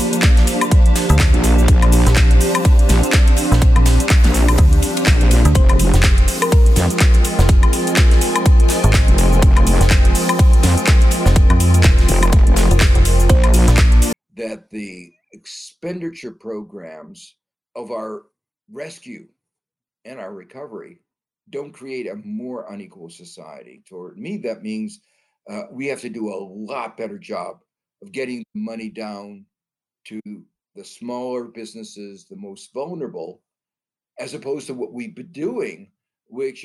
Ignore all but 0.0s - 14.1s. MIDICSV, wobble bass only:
0, 0, Header, 1, 2, 480
1, 0, Start_track
1, 0, Tempo, 483871
1, 1669, Time_signature, 4, 2, 24, 8
1, 14015, End_track
2, 0, Start_track
2, 0, Title_t, "Wobble bass"
2, 0, Program_c, 0, 39
2, 1329, Note_on_c, 0, 34, 97
2, 1653, Note_off_c, 0, 34, 0
2, 1669, Note_on_c, 0, 34, 90
2, 2027, Note_off_c, 0, 34, 0
2, 2869, Note_on_c, 0, 34, 92
2, 2987, Note_off_c, 0, 34, 0
2, 4209, Note_on_c, 0, 34, 96
2, 4533, Note_off_c, 0, 34, 0
2, 5028, Note_on_c, 0, 34, 95
2, 5386, Note_off_c, 0, 34, 0
2, 5508, Note_on_c, 0, 29, 94
2, 5866, Note_off_c, 0, 29, 0
2, 6709, Note_on_c, 0, 41, 93
2, 6827, Note_off_c, 0, 41, 0
2, 9010, Note_on_c, 0, 29, 98
2, 9333, Note_off_c, 0, 29, 0
2, 9348, Note_on_c, 0, 29, 93
2, 9706, Note_off_c, 0, 29, 0
2, 10549, Note_on_c, 0, 41, 96
2, 10667, Note_off_c, 0, 41, 0
2, 11988, Note_on_c, 0, 29, 95
2, 12346, Note_off_c, 0, 29, 0
2, 12369, Note_on_c, 0, 29, 94
2, 12586, Note_off_c, 0, 29, 0
2, 13189, Note_on_c, 0, 34, 91
2, 13547, Note_off_c, 0, 34, 0
2, 14015, End_track
0, 0, End_of_file